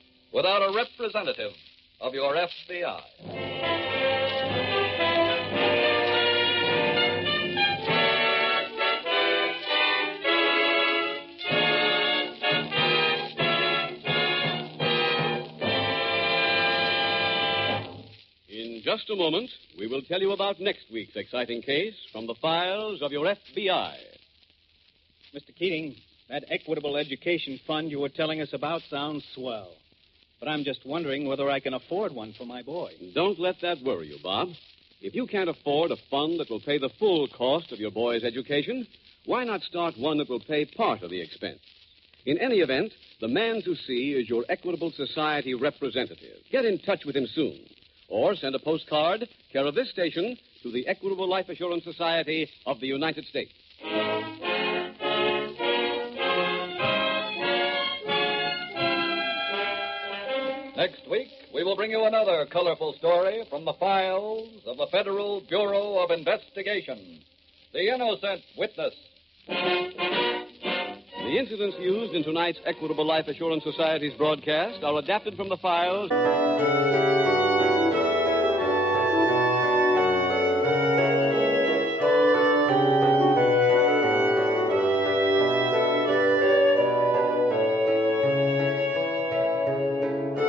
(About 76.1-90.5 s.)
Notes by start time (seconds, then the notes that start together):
Already playing: G#3 B3 D4 E4 B4 D5
76.24 G#3 D4 E4 E5
76.58 C#3 A4 F#5
76.92 A3 C#4 E4 G4
77.25 G2 F#4
77.59 A3 C#4 E4
77.77 E4
77.92 E2 A4 E5
78.26 A3 C#4 E4
78.43 G4
78.58 G2 F#4 A5
78.94 A3 C#4 E4
79.11 E4
79.27 B2 F#4
79.62 B3 D4
79.95 F#2 F#5
80.30 B3 D4 A4
80.64 C#3 A#4 F#5
80.97 A#3 E4 F#4 C#5
81.33 C#2 E5
81.66 A#3 E4 F#4
82.00 D3 B4 D5
82.34 B3 D4 F#4 A4
82.68 C#3 G4 G5
83.02 B3 D4 F#4
83.19 F#4
83.35 B2 B4 F#5
83.69 B3 D4 F#4
83.88 A4
84.02 A2 G4
84.36 B3 D4 F#4
84.56 F#4
84.70 G2 G4 E5
85.05 B3 D4 G4
85.39 B2
85.73 B3 D4 G4 A4
86.07 G2 B4 D5
86.42 B3 D4 G4 C#5
86.77 B2 B4 D5
87.14 B3 D4 G4 C#5
87.19 B4
87.50 A2 C#5
87.87 A3 C#4 E4
88.22 C#3
88.59 A3 C#4 E4
88.95 E3
89.31 A3 C#4 E4
89.66 C#3
90.02 A3 C#4 E4
90.36 D2 A4 F#5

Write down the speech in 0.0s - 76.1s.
without a representative of your FBI. Just a moment, we will tell you about next week's exciting case from the files of your FBI. Mr. Keating, that equitable education fund you were telling us about sounds swell. But I'm just wondering whether I can afford one for my boy. Don't let that worry you, Bob. If you can't afford a fund that will pay the full cost of your boy's education, why not start one that will pay part of the expense? In any event, the man to see is your Equitable Society representative. Get in touch with him soon. Or send a postcard, care of this station, to the Equitable Life Assurance Society of the United States. Next week, we will bring you another colorful story from the files of the Federal Bureau of Investigation The Innocent Witness. The incidents used in tonight's Equitable Life Assurance Society's broadcast are adapted from the files